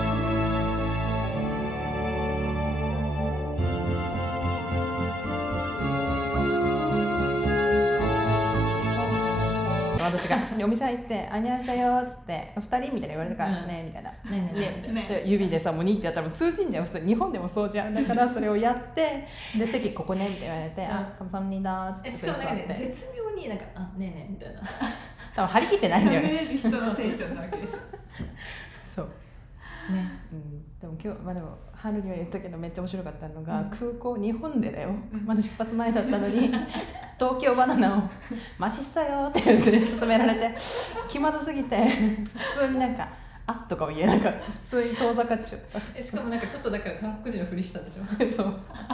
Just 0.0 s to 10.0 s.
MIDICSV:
0, 0, Header, 1, 13, 480
1, 0, Start_track
1, 0, Tempo, 557621
1, 1167, Time_signature, 4, 2, 24, 8
1, 3577, Tempo, 551471
1, 8645, End_track
2, 0, Start_track
2, 0, Title_t, "Flute"
2, 0, Program_c, 0, 73
2, 0, Note_on_c, 0, 88, 60
2, 91, Note_on_c, 0, 86, 53
2, 104, Note_off_c, 0, 88, 0
2, 196, Note_off_c, 0, 86, 0
2, 202, Note_on_c, 0, 88, 62
2, 666, Note_off_c, 0, 88, 0
2, 671, Note_on_c, 0, 85, 48
2, 888, Note_off_c, 0, 85, 0
2, 893, Note_on_c, 0, 81, 44
2, 1028, Note_on_c, 0, 79, 39
2, 1041, Note_off_c, 0, 81, 0
2, 1155, Note_on_c, 0, 78, 52
2, 1168, Note_off_c, 0, 79, 0
2, 2028, Note_off_c, 0, 78, 0
2, 2251, Note_on_c, 0, 79, 38
2, 2369, Note_off_c, 0, 79, 0
2, 2377, Note_on_c, 0, 81, 38
2, 2429, Note_off_c, 0, 81, 0
2, 2480, Note_on_c, 0, 82, 40
2, 2531, Note_off_c, 0, 82, 0
2, 2603, Note_on_c, 0, 81, 39
2, 2655, Note_off_c, 0, 81, 0
2, 2726, Note_on_c, 0, 79, 37
2, 2847, Note_off_c, 0, 79, 0
2, 2851, Note_on_c, 0, 78, 39
2, 2903, Note_off_c, 0, 78, 0
2, 2963, Note_on_c, 0, 74, 34
2, 3071, Note_off_c, 0, 74, 0
2, 3076, Note_on_c, 0, 77, 51
2, 3393, Note_off_c, 0, 77, 0
2, 3577, Note_on_c, 0, 84, 52
2, 3945, Note_on_c, 0, 82, 43
2, 3959, Note_off_c, 0, 84, 0
2, 4054, Note_off_c, 0, 82, 0
2, 4059, Note_on_c, 0, 84, 54
2, 4537, Note_on_c, 0, 86, 55
2, 4550, Note_off_c, 0, 84, 0
2, 5015, Note_off_c, 0, 86, 0
2, 5023, Note_on_c, 0, 85, 62
2, 5488, Note_on_c, 0, 89, 63
2, 5501, Note_off_c, 0, 85, 0
2, 5849, Note_off_c, 0, 89, 0
2, 5860, Note_on_c, 0, 87, 62
2, 5972, Note_off_c, 0, 87, 0
2, 5982, Note_on_c, 0, 89, 70
2, 6440, Note_off_c, 0, 89, 0
2, 6457, Note_on_c, 0, 92, 77
2, 6917, Note_off_c, 0, 92, 0
2, 6933, Note_on_c, 0, 88, 73
2, 7397, Note_on_c, 0, 85, 72
2, 7410, Note_off_c, 0, 88, 0
2, 7647, Note_on_c, 0, 81, 64
2, 7660, Note_off_c, 0, 85, 0
2, 7777, Note_on_c, 0, 82, 64
2, 7790, Note_off_c, 0, 81, 0
2, 7884, Note_on_c, 0, 81, 77
2, 7898, Note_off_c, 0, 82, 0
2, 8374, Note_on_c, 0, 79, 63
2, 8387, Note_off_c, 0, 81, 0
2, 8645, Note_off_c, 0, 79, 0
2, 8645, End_track
3, 0, Start_track
3, 0, Title_t, "Violin section"
3, 0, Program_c, 1, 48
3, 0, Note_on_c, 1, 81, 53
3, 203, Note_off_c, 1, 81, 0
3, 213, Note_on_c, 1, 81, 48
3, 676, Note_off_c, 1, 81, 0
3, 686, Note_on_c, 1, 81, 47
3, 1157, Note_off_c, 1, 81, 0
3, 1179, Note_on_c, 1, 81, 43
3, 2892, Note_off_c, 1, 81, 0
3, 3081, Note_on_c, 1, 77, 40
3, 3310, Note_off_c, 1, 77, 0
3, 3320, Note_on_c, 1, 77, 34
3, 3551, Note_off_c, 1, 77, 0
3, 3562, Note_on_c, 1, 77, 39
3, 3790, Note_off_c, 1, 77, 0
3, 3801, Note_on_c, 1, 77, 39
3, 4039, Note_off_c, 1, 77, 0
3, 4050, Note_on_c, 1, 77, 40
3, 4274, Note_off_c, 1, 77, 0
3, 4284, Note_on_c, 1, 77, 40
3, 4520, Note_off_c, 1, 77, 0
3, 4530, Note_on_c, 1, 77, 43
3, 4765, Note_off_c, 1, 77, 0
3, 4775, Note_on_c, 1, 77, 42
3, 5003, Note_off_c, 1, 77, 0
3, 5014, Note_on_c, 1, 77, 52
3, 5231, Note_off_c, 1, 77, 0
3, 5241, Note_on_c, 1, 77, 42
3, 5483, Note_off_c, 1, 77, 0
3, 5497, Note_on_c, 1, 77, 52
3, 5724, Note_off_c, 1, 77, 0
3, 5734, Note_on_c, 1, 77, 49
3, 5957, Note_off_c, 1, 77, 0
3, 5967, Note_on_c, 1, 77, 54
3, 6192, Note_off_c, 1, 77, 0
3, 6203, Note_on_c, 1, 77, 51
3, 6425, Note_off_c, 1, 77, 0
3, 6435, Note_on_c, 1, 77, 56
3, 6659, Note_off_c, 1, 77, 0
3, 6669, Note_on_c, 1, 77, 50
3, 6909, Note_off_c, 1, 77, 0
3, 6910, Note_on_c, 1, 81, 69
3, 7141, Note_off_c, 1, 81, 0
3, 7151, Note_on_c, 1, 81, 55
3, 7377, Note_off_c, 1, 81, 0
3, 7388, Note_on_c, 1, 81, 59
3, 7614, Note_off_c, 1, 81, 0
3, 7624, Note_on_c, 1, 81, 53
3, 7869, Note_off_c, 1, 81, 0
3, 7879, Note_on_c, 1, 81, 61
3, 8108, Note_off_c, 1, 81, 0
3, 8118, Note_on_c, 1, 81, 53
3, 8351, Note_off_c, 1, 81, 0
3, 8361, Note_on_c, 1, 81, 54
3, 8589, Note_off_c, 1, 81, 0
3, 8600, Note_on_c, 1, 81, 41
3, 8645, Note_off_c, 1, 81, 0
3, 8645, End_track
4, 0, Start_track
4, 0, Title_t, "Oboe"
4, 0, Program_c, 2, 68
4, 0, Note_on_c, 2, 76, 60
4, 890, Note_off_c, 2, 76, 0
4, 1161, Note_on_c, 2, 74, 40
4, 2815, Note_off_c, 2, 74, 0
4, 3103, Note_on_c, 2, 77, 45
4, 6889, Note_off_c, 2, 77, 0
4, 6922, Note_on_c, 2, 73, 70
4, 8583, Note_off_c, 2, 73, 0
4, 8645, End_track
5, 0, Start_track
5, 0, Title_t, "Violin section"
5, 0, Program_c, 3, 48
5, 0, Note_on_c, 3, 76, 51
5, 215, Note_off_c, 3, 76, 0
5, 225, Note_on_c, 3, 76, 46
5, 685, Note_off_c, 3, 76, 0
5, 707, Note_on_c, 3, 76, 43
5, 1167, Note_off_c, 3, 76, 0
5, 1192, Note_on_c, 3, 74, 43
5, 2898, Note_off_c, 3, 74, 0
5, 3106, Note_on_c, 3, 72, 39
5, 3315, Note_off_c, 3, 72, 0
5, 3325, Note_on_c, 3, 72, 36
5, 3563, Note_off_c, 3, 72, 0
5, 3573, Note_on_c, 3, 72, 39
5, 3806, Note_off_c, 3, 72, 0
5, 3817, Note_on_c, 3, 72, 40
5, 4030, Note_off_c, 3, 72, 0
5, 4041, Note_on_c, 3, 72, 39
5, 4260, Note_off_c, 3, 72, 0
5, 4271, Note_on_c, 3, 72, 35
5, 4517, Note_off_c, 3, 72, 0
5, 4527, Note_on_c, 3, 72, 39
5, 4761, Note_off_c, 3, 72, 0
5, 4772, Note_on_c, 3, 72, 43
5, 5007, Note_off_c, 3, 72, 0
5, 5016, Note_on_c, 3, 73, 43
5, 5232, Note_off_c, 3, 73, 0
5, 5242, Note_on_c, 3, 73, 42
5, 5483, Note_off_c, 3, 73, 0
5, 5492, Note_on_c, 3, 73, 47
5, 5728, Note_off_c, 3, 73, 0
5, 5753, Note_on_c, 3, 73, 47
5, 5976, Note_off_c, 3, 73, 0
5, 5986, Note_on_c, 3, 73, 51
5, 6210, Note_off_c, 3, 73, 0
5, 6221, Note_on_c, 3, 73, 43
5, 6436, Note_off_c, 3, 73, 0
5, 6446, Note_on_c, 3, 73, 50
5, 6678, Note_off_c, 3, 73, 0
5, 6693, Note_on_c, 3, 73, 57
5, 6921, Note_off_c, 3, 73, 0
5, 6932, Note_on_c, 3, 73, 60
5, 7161, Note_off_c, 3, 73, 0
5, 7173, Note_on_c, 3, 73, 57
5, 7402, Note_off_c, 3, 73, 0
5, 7412, Note_on_c, 3, 73, 61
5, 7640, Note_off_c, 3, 73, 0
5, 7650, Note_on_c, 3, 73, 58
5, 7883, Note_off_c, 3, 73, 0
5, 7894, Note_on_c, 3, 73, 53
5, 8126, Note_off_c, 3, 73, 0
5, 8138, Note_on_c, 3, 73, 49
5, 8372, Note_off_c, 3, 73, 0
5, 8380, Note_on_c, 3, 73, 48
5, 8605, Note_off_c, 3, 73, 0
5, 8616, Note_on_c, 3, 73, 47
5, 8645, Note_off_c, 3, 73, 0
5, 8645, End_track
6, 0, Start_track
6, 0, Title_t, "Clarinet"
6, 0, Program_c, 4, 71
6, 0, Note_on_c, 4, 73, 56
6, 895, Note_off_c, 4, 73, 0
6, 1160, Note_on_c, 4, 69, 35
6, 1567, Note_off_c, 4, 69, 0
6, 1653, Note_on_c, 4, 69, 42
6, 2129, Note_on_c, 4, 74, 42
6, 2141, Note_off_c, 4, 69, 0
6, 2514, Note_on_c, 4, 72, 37
6, 2526, Note_off_c, 4, 74, 0
6, 2623, Note_on_c, 4, 74, 42
6, 2635, Note_off_c, 4, 72, 0
6, 3100, Note_off_c, 4, 74, 0
6, 5031, Note_on_c, 4, 68, 55
6, 6655, Note_off_c, 4, 68, 0
6, 6916, Note_on_c, 4, 69, 66
6, 8645, Note_off_c, 4, 69, 0
6, 8645, End_track
7, 0, Start_track
7, 0, Title_t, "Viola section"
7, 0, Program_c, 5, 48
7, 0, Note_on_c, 5, 73, 55
7, 197, Note_off_c, 5, 73, 0
7, 207, Note_on_c, 5, 73, 54
7, 672, Note_off_c, 5, 73, 0
7, 683, Note_on_c, 5, 73, 48
7, 1152, Note_on_c, 5, 69, 41
7, 1155, Note_off_c, 5, 73, 0
7, 2913, Note_off_c, 5, 69, 0
7, 3090, Note_on_c, 5, 69, 39
7, 3329, Note_off_c, 5, 69, 0
7, 3343, Note_on_c, 5, 69, 40
7, 3563, Note_off_c, 5, 69, 0
7, 3573, Note_on_c, 5, 69, 40
7, 3801, Note_off_c, 5, 69, 0
7, 3811, Note_on_c, 5, 69, 36
7, 4028, Note_off_c, 5, 69, 0
7, 4038, Note_on_c, 5, 69, 42
7, 4276, Note_off_c, 5, 69, 0
7, 4287, Note_on_c, 5, 69, 40
7, 4513, Note_off_c, 5, 69, 0
7, 4523, Note_on_c, 5, 69, 46
7, 4745, Note_off_c, 5, 69, 0
7, 4755, Note_on_c, 5, 69, 39
7, 4999, Note_off_c, 5, 69, 0
7, 5001, Note_on_c, 5, 68, 44
7, 5239, Note_off_c, 5, 68, 0
7, 5249, Note_on_c, 5, 68, 50
7, 5468, Note_off_c, 5, 68, 0
7, 5479, Note_on_c, 5, 68, 50
7, 5719, Note_off_c, 5, 68, 0
7, 5729, Note_on_c, 5, 68, 53
7, 5959, Note_off_c, 5, 68, 0
7, 5969, Note_on_c, 5, 68, 54
7, 6181, Note_off_c, 5, 68, 0
7, 6192, Note_on_c, 5, 68, 48
7, 6428, Note_off_c, 5, 68, 0
7, 6438, Note_on_c, 5, 68, 62
7, 6664, Note_off_c, 5, 68, 0
7, 6674, Note_on_c, 5, 68, 46
7, 6911, Note_off_c, 5, 68, 0
7, 6920, Note_on_c, 5, 69, 63
7, 7145, Note_off_c, 5, 69, 0
7, 7156, Note_on_c, 5, 69, 60
7, 7393, Note_off_c, 5, 69, 0
7, 7405, Note_on_c, 5, 69, 61
7, 7631, Note_off_c, 5, 69, 0
7, 7641, Note_on_c, 5, 69, 55
7, 7870, Note_off_c, 5, 69, 0
7, 7881, Note_on_c, 5, 69, 64
7, 8119, Note_off_c, 5, 69, 0
7, 8129, Note_on_c, 5, 69, 54
7, 8360, Note_off_c, 5, 69, 0
7, 8370, Note_on_c, 5, 69, 51
7, 8605, Note_off_c, 5, 69, 0
7, 8616, Note_on_c, 5, 69, 37
7, 8645, Note_off_c, 5, 69, 0
7, 8645, End_track
8, 0, Start_track
8, 0, Title_t, "French horn section"
8, 0, Program_c, 6, 60
8, 0, Note_on_c, 6, 64, 77
8, 101, Note_off_c, 6, 64, 0
8, 104, Note_on_c, 6, 62, 66
8, 217, Note_on_c, 6, 64, 72
8, 218, Note_off_c, 6, 62, 0
8, 681, Note_off_c, 6, 64, 0
8, 687, Note_on_c, 6, 61, 64
8, 922, Note_off_c, 6, 61, 0
8, 935, Note_on_c, 6, 57, 60
8, 1051, Note_off_c, 6, 57, 0
8, 1063, Note_on_c, 6, 55, 49
8, 1113, Note_off_c, 6, 55, 0
8, 1167, Note_on_c, 6, 54, 64
8, 2230, Note_off_c, 6, 54, 0
8, 2264, Note_on_c, 6, 55, 51
8, 2363, Note_on_c, 6, 57, 48
8, 2378, Note_off_c, 6, 55, 0
8, 2419, Note_off_c, 6, 57, 0
8, 2482, Note_on_c, 6, 58, 42
8, 2600, Note_on_c, 6, 57, 49
8, 2604, Note_off_c, 6, 58, 0
8, 2722, Note_on_c, 6, 55, 46
8, 2724, Note_off_c, 6, 57, 0
8, 2848, Note_off_c, 6, 55, 0
8, 2858, Note_on_c, 6, 54, 42
8, 2976, Note_off_c, 6, 54, 0
8, 2985, Note_on_c, 6, 50, 43
8, 3084, Note_on_c, 6, 53, 62
8, 3100, Note_off_c, 6, 50, 0
8, 3562, Note_off_c, 6, 53, 0
8, 3565, Note_on_c, 6, 60, 67
8, 3931, Note_off_c, 6, 60, 0
8, 3938, Note_on_c, 6, 58, 54
8, 4053, Note_on_c, 6, 60, 65
8, 4057, Note_off_c, 6, 58, 0
8, 4391, Note_off_c, 6, 60, 0
8, 4532, Note_on_c, 6, 62, 60
8, 5001, Note_on_c, 6, 61, 79
8, 5002, Note_off_c, 6, 62, 0
8, 5478, Note_off_c, 6, 61, 0
8, 5489, Note_on_c, 6, 65, 80
8, 5850, Note_off_c, 6, 65, 0
8, 5863, Note_on_c, 6, 63, 71
8, 5968, Note_on_c, 6, 65, 80
8, 5976, Note_off_c, 6, 63, 0
8, 6433, Note_on_c, 6, 68, 84
8, 6442, Note_off_c, 6, 65, 0
8, 6905, Note_off_c, 6, 68, 0
8, 6911, Note_on_c, 6, 64, 96
8, 7395, Note_off_c, 6, 64, 0
8, 7395, Note_on_c, 6, 61, 82
8, 7505, Note_off_c, 6, 61, 0
8, 7624, Note_on_c, 6, 57, 84
8, 7751, Note_off_c, 6, 57, 0
8, 7762, Note_on_c, 6, 58, 81
8, 7817, Note_off_c, 6, 58, 0
8, 7862, Note_on_c, 6, 57, 76
8, 8350, Note_off_c, 6, 57, 0
8, 8369, Note_on_c, 6, 55, 76
8, 8645, Note_off_c, 6, 55, 0
8, 8645, End_track
9, 0, Start_track
9, 0, Title_t, "Harp"
9, 0, Program_c, 7, 46
9, 0, Note_on_c, 7, 45, 57
9, 0, Note_on_c, 7, 52, 43
9, 0, Note_on_c, 7, 61, 40
9, 0, Note_on_c, 7, 73, 43
9, 37, Note_on_c, 7, 57, 44
9, 191, Note_off_c, 7, 52, 0
9, 201, Note_on_c, 7, 52, 44
9, 345, Note_off_c, 7, 57, 0
9, 355, Note_on_c, 7, 57, 32
9, 502, Note_off_c, 7, 52, 0
9, 513, Note_on_c, 7, 52, 37
9, 664, Note_off_c, 7, 57, 0
9, 674, Note_on_c, 7, 57, 42
9, 821, Note_off_c, 7, 73, 0
9, 980, Note_off_c, 7, 57, 0
9, 990, Note_on_c, 7, 57, 31
9, 1144, Note_on_c, 7, 50, 44
9, 1178, Note_off_c, 7, 52, 0
9, 1182, Note_off_c, 7, 45, 0
9, 1187, Note_off_c, 7, 61, 0
9, 1311, Note_on_c, 7, 62, 31
9, 1461, Note_off_c, 7, 57, 0
9, 1471, Note_on_c, 7, 57, 27
9, 1626, Note_off_c, 7, 62, 0
9, 1801, Note_on_c, 7, 69, 30
9, 1970, Note_on_c, 7, 62, 29
9, 2117, Note_off_c, 7, 57, 0
9, 2127, Note_on_c, 7, 57, 31
9, 2281, Note_off_c, 7, 62, 0
9, 2291, Note_on_c, 7, 62, 27
9, 2435, Note_off_c, 7, 57, 0
9, 2445, Note_on_c, 7, 57, 26
9, 2598, Note_off_c, 7, 62, 0
9, 2608, Note_on_c, 7, 62, 31
9, 2746, Note_off_c, 7, 69, 0
9, 2757, Note_on_c, 7, 69, 28
9, 2914, Note_off_c, 7, 62, 0
9, 2924, Note_on_c, 7, 62, 26
9, 3083, Note_on_c, 7, 53, 45
9, 3102, Note_off_c, 7, 50, 0
9, 3109, Note_off_c, 7, 62, 0
9, 3242, Note_on_c, 7, 60, 31
9, 3396, Note_off_c, 7, 57, 0
9, 3406, Note_on_c, 7, 57, 32
9, 3551, Note_off_c, 7, 60, 0
9, 3561, Note_on_c, 7, 60, 32
9, 3714, Note_off_c, 7, 69, 0
9, 3724, Note_on_c, 7, 69, 34
9, 3877, Note_off_c, 7, 60, 0
9, 3888, Note_on_c, 7, 60, 34
9, 4029, Note_off_c, 7, 57, 0
9, 4040, Note_on_c, 7, 57, 39
9, 4197, Note_off_c, 7, 60, 0
9, 4207, Note_on_c, 7, 60, 29
9, 4351, Note_off_c, 7, 57, 0
9, 4361, Note_on_c, 7, 57, 30
9, 4520, Note_off_c, 7, 60, 0
9, 4531, Note_on_c, 7, 60, 41
9, 4669, Note_off_c, 7, 69, 0
9, 4680, Note_on_c, 7, 69, 39
9, 4834, Note_off_c, 7, 60, 0
9, 4845, Note_on_c, 7, 60, 31
9, 5006, Note_on_c, 7, 49, 53
9, 5025, Note_off_c, 7, 57, 0
9, 5025, Note_off_c, 7, 69, 0
9, 5028, Note_off_c, 7, 60, 0
9, 5154, Note_on_c, 7, 61, 41
9, 5322, Note_on_c, 7, 56, 37
9, 5476, Note_off_c, 7, 61, 0
9, 5486, Note_on_c, 7, 61, 41
9, 5652, Note_on_c, 7, 68, 43
9, 5795, Note_off_c, 7, 61, 0
9, 5805, Note_on_c, 7, 61, 43
9, 5951, Note_off_c, 7, 56, 0
9, 5961, Note_on_c, 7, 56, 46
9, 6113, Note_off_c, 7, 61, 0
9, 6123, Note_on_c, 7, 61, 43
9, 6270, Note_off_c, 7, 56, 0
9, 6281, Note_on_c, 7, 56, 41
9, 6426, Note_off_c, 7, 61, 0
9, 6437, Note_on_c, 7, 61, 49
9, 6472, Note_off_c, 7, 53, 0
9, 6577, Note_off_c, 7, 68, 0
9, 6730, Note_off_c, 7, 61, 0
9, 6741, Note_on_c, 7, 61, 45
9, 6907, Note_on_c, 7, 45, 62
9, 6935, Note_off_c, 7, 49, 0
9, 6936, Note_off_c, 7, 56, 0
9, 7064, Note_on_c, 7, 57, 49
9, 7217, Note_on_c, 7, 52, 46
9, 7375, Note_off_c, 7, 57, 0
9, 7386, Note_on_c, 7, 57, 48
9, 7546, Note_on_c, 7, 69, 52
9, 7696, Note_off_c, 7, 57, 0
9, 7707, Note_on_c, 7, 57, 53
9, 7862, Note_off_c, 7, 52, 0
9, 7872, Note_on_c, 7, 52, 52
9, 8020, Note_off_c, 7, 57, 0
9, 8031, Note_on_c, 7, 57, 41
9, 8187, Note_off_c, 7, 52, 0
9, 8197, Note_on_c, 7, 52, 40
9, 8352, Note_off_c, 7, 57, 0
9, 8362, Note_on_c, 7, 57, 47
9, 8517, Note_off_c, 7, 69, 0
9, 8528, Note_on_c, 7, 69, 42
9, 8645, Note_off_c, 7, 45, 0
9, 8645, Note_off_c, 7, 52, 0
9, 8645, Note_off_c, 7, 57, 0
9, 8645, Note_off_c, 7, 61, 0
9, 8645, Note_off_c, 7, 69, 0
9, 8645, End_track
10, 0, Start_track
10, 0, Title_t, "Cello section"
10, 0, Program_c, 8, 48
10, 0, Note_on_c, 8, 45, 61
10, 1135, Note_off_c, 8, 45, 0
10, 1169, Note_on_c, 8, 38, 42
10, 2886, Note_off_c, 8, 38, 0
10, 3092, Note_on_c, 8, 41, 49
10, 3161, Note_off_c, 8, 41, 0
10, 3334, Note_on_c, 8, 41, 42
10, 3403, Note_off_c, 8, 41, 0
10, 3574, Note_on_c, 8, 41, 45
10, 3644, Note_off_c, 8, 41, 0
10, 3816, Note_on_c, 8, 41, 42
10, 3886, Note_off_c, 8, 41, 0
10, 4056, Note_on_c, 8, 41, 42
10, 4125, Note_off_c, 8, 41, 0
10, 4298, Note_on_c, 8, 41, 39
10, 4367, Note_off_c, 8, 41, 0
10, 4535, Note_on_c, 8, 41, 49
10, 4604, Note_off_c, 8, 41, 0
10, 4776, Note_on_c, 8, 41, 40
10, 4845, Note_off_c, 8, 41, 0
10, 5018, Note_on_c, 8, 37, 47
10, 5088, Note_off_c, 8, 37, 0
10, 5254, Note_on_c, 8, 37, 52
10, 5324, Note_off_c, 8, 37, 0
10, 5501, Note_on_c, 8, 37, 50
10, 5570, Note_off_c, 8, 37, 0
10, 5731, Note_on_c, 8, 37, 54
10, 5801, Note_off_c, 8, 37, 0
10, 5969, Note_on_c, 8, 37, 56
10, 6038, Note_off_c, 8, 37, 0
10, 6205, Note_on_c, 8, 37, 53
10, 6274, Note_off_c, 8, 37, 0
10, 6441, Note_on_c, 8, 37, 66
10, 6510, Note_off_c, 8, 37, 0
10, 6689, Note_on_c, 8, 37, 51
10, 6759, Note_off_c, 8, 37, 0
10, 6921, Note_on_c, 8, 45, 74
10, 6990, Note_off_c, 8, 45, 0
10, 7159, Note_on_c, 8, 45, 62
10, 7229, Note_off_c, 8, 45, 0
10, 7397, Note_on_c, 8, 45, 58
10, 7466, Note_off_c, 8, 45, 0
10, 7634, Note_on_c, 8, 45, 62
10, 7703, Note_off_c, 8, 45, 0
10, 7872, Note_on_c, 8, 45, 58
10, 7942, Note_off_c, 8, 45, 0
10, 8118, Note_on_c, 8, 45, 52
10, 8188, Note_off_c, 8, 45, 0
10, 8362, Note_on_c, 8, 45, 52
10, 8432, Note_off_c, 8, 45, 0
10, 8611, Note_on_c, 8, 45, 40
10, 8645, Note_off_c, 8, 45, 0
10, 8645, End_track
11, 0, Start_track
11, 0, Title_t, "Timpani"
11, 0, Program_c, 10, 47
11, 3085, Note_on_c, 10, 41, 51
11, 3778, Note_off_c, 10, 41, 0
11, 8645, End_track
12, 0, Start_track
12, 0, Title_t, "Double bass section"
12, 0, Program_c, 11, 48
12, 0, Note_on_c, 11, 33, 64
12, 1128, Note_off_c, 11, 33, 0
12, 1161, Note_on_c, 11, 38, 42
12, 2883, Note_off_c, 11, 38, 0
12, 3085, Note_on_c, 11, 29, 46
12, 3154, Note_off_c, 11, 29, 0
12, 3327, Note_on_c, 11, 29, 42
12, 3396, Note_off_c, 11, 29, 0
12, 3568, Note_on_c, 11, 29, 45
12, 3637, Note_off_c, 11, 29, 0
12, 3816, Note_on_c, 11, 29, 40
12, 3886, Note_off_c, 11, 29, 0
12, 4051, Note_on_c, 11, 29, 47
12, 4121, Note_off_c, 11, 29, 0
12, 4287, Note_on_c, 11, 29, 48
12, 4357, Note_off_c, 11, 29, 0
12, 4526, Note_on_c, 11, 29, 44
12, 4595, Note_off_c, 11, 29, 0
12, 4758, Note_on_c, 11, 29, 45
12, 4827, Note_off_c, 11, 29, 0
12, 5002, Note_on_c, 11, 37, 55
12, 5071, Note_off_c, 11, 37, 0
12, 5240, Note_on_c, 11, 37, 51
12, 5309, Note_off_c, 11, 37, 0
12, 5478, Note_on_c, 11, 37, 58
12, 5547, Note_off_c, 11, 37, 0
12, 5724, Note_on_c, 11, 37, 54
12, 5794, Note_off_c, 11, 37, 0
12, 5959, Note_on_c, 11, 37, 60
12, 6028, Note_off_c, 11, 37, 0
12, 6202, Note_on_c, 11, 37, 62
12, 6271, Note_off_c, 11, 37, 0
12, 6436, Note_on_c, 11, 37, 65
12, 6505, Note_off_c, 11, 37, 0
12, 6673, Note_on_c, 11, 37, 58
12, 6743, Note_off_c, 11, 37, 0
12, 6910, Note_on_c, 11, 33, 64
12, 6979, Note_off_c, 11, 33, 0
12, 7148, Note_on_c, 11, 33, 62
12, 7217, Note_off_c, 11, 33, 0
12, 7394, Note_on_c, 11, 33, 66
12, 7463, Note_off_c, 11, 33, 0
12, 7623, Note_on_c, 11, 33, 62
12, 7693, Note_off_c, 11, 33, 0
12, 7859, Note_on_c, 11, 33, 62
12, 7929, Note_off_c, 11, 33, 0
12, 8117, Note_on_c, 11, 33, 65
12, 8187, Note_off_c, 11, 33, 0
12, 8352, Note_on_c, 11, 33, 54
12, 8421, Note_off_c, 11, 33, 0
12, 8606, Note_on_c, 11, 33, 49
12, 8645, Note_off_c, 11, 33, 0
12, 8645, End_track
13, 0, Start_track
13, 0, Title_t, "Drums"
13, 3082, Note_on_c, 9, 81, 30
13, 3168, Note_off_c, 9, 81, 0
13, 8645, End_track
0, 0, End_of_file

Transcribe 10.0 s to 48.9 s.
の私が普通にお店入って「あにゃんさよ」っつって「二人」みたいな言われたから「うんね」みたいな。ねえ。ねえね指でさもう2ってやったら通じんじゃん。普通日本でもそうじゃんだからそれをやってで席ここねって言われて「うん。あカムサムニダ」っつってえしかもなんかね絶妙になんか「あねえねえ」みたいな。多分張り切ってないんだよ喋ねね。うん、でも今日まあでも春には言ったけどめっちゃ面白かったのが、うん。空港日本でだよ。うん。まだ出発前だったのに東京バナナを「マシっさよ」って言って勧められて気まずすぎて普通になんか「あ」とかを言えなんか普通に遠ざかっちゃっえしかもなんかちょっとだから韓国人のふりしたでしょ？た そう。